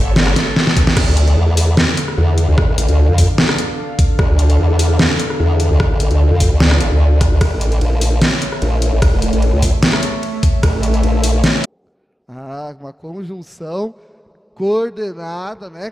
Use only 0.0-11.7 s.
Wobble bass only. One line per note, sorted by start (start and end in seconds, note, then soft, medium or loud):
0.00 0.35 G1 loud
0.97 1.36 D2 loud
1.37 1.76 E2 loud
2.18 2.47 E2 loud
2.48 2.67 D2 loud
2.69 2.87 A1 loud
2.89 3.07 D2 medium
3.09 3.27 F2 loud
4.19 4.58 D2 loud
4.59 4.98 E2 loud
5.40 5.69 E2 loud
5.71 5.89 D2 loud
5.91 6.09 A1 loud
6.11 6.29 D2 loud
6.31 6.49 F2 loud
6.51 6.90 D2 loud
6.91 7.30 D2 loud
7.32 7.40 D2 loud
7.41 7.80 A1 loud
7.81 8.20 A#1 loud
8.62 8.91 A#1 loud
8.93 9.11 A1 loud
9.13 9.31 E1 loud
9.33 9.51 A1 loud
9.53 9.71 C#2 loud
10.63 11.02 A1 loud
11.03 11.42 A#1 loud